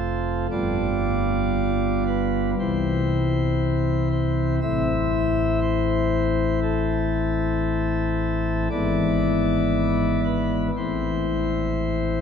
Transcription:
Already playing: F1 F2 A3 C4 F4 A4
0.51 G1 G2 G3 B3 F4 D5
2.07 B4
2.59 C2 C3 E3 C4 E4 C5
4.12 C5
4.61 A1 A2 E3 C4 E4 E5
5.61 C5
6.62 A4
8.70 G#1 G#2 E3 B3 E4 D5
10.24 B4
10.76 A1 A2 E3 C4 E4 C5

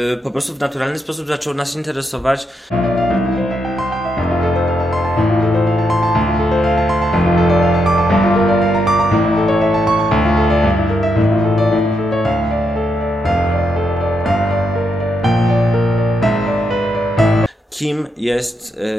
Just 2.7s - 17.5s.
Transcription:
Already playing: B1
2.71 F4
2.84 D5
2.97 F5
3.11 C2
3.25 E4
3.37 C5
3.51 E5
3.65 G5
3.78 C6
3.92 G5
4.05 E5
4.17 F1 F2
4.31 F4
4.43 A4
4.56 C5
4.68 F5
4.80 A5
4.93 C6
5.05 A5
5.16 A1 A2
5.30 F4
5.42 A4
5.54 C5
5.67 F5
5.78 A5
5.90 C6
6.03 A5
6.15 D2
6.27 F4
6.39 A4
6.51 C5
6.64 F5
6.77 A5
6.89 C6
7.02 A5
7.13 F1 F2
7.26 F4
7.38 A4
7.50 D5
7.62 F5
7.74 A5
7.86 D6
7.98 A5
8.10 G1 G2
8.23 F4
8.36 A#4
8.48 D5
8.62 F5
8.74 A#5
8.87 D6
8.99 A#5
9.11 A1 A2
9.24 E4
9.37 A4
9.48 C#5
9.61 E5
9.74 A5
9.87 C#6
9.99 A5
10.11 D2
10.25 F4
10.37 A4
10.50 D5
10.64 G2
10.77 E4
10.90 A#4
11.03 E5
11.16 A1 A2
11.31 F4
11.44 A4
11.58 D5
11.72 A2
11.85 E4
11.99 A4
12.12 C#5
12.25 D2 F5
12.51 D5
12.76 A4
13.01 D5
13.25 F1 F2 F5
13.51 D5
13.76 A4
14.01 D5
14.25 G1 G2 F5
14.51 D5
14.75 A#4
15.00 D5
15.23 A#1 A#2 G5
15.49 D5
15.74 A#4
15.98 D5
16.22 G#1 G#2 E5
16.46 D5
16.71 B4
16.95 D5
17.17 A1 A2 E5
17.43 C#5

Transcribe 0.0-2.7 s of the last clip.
po prostu w naturalny sposób zaczął nas interesować,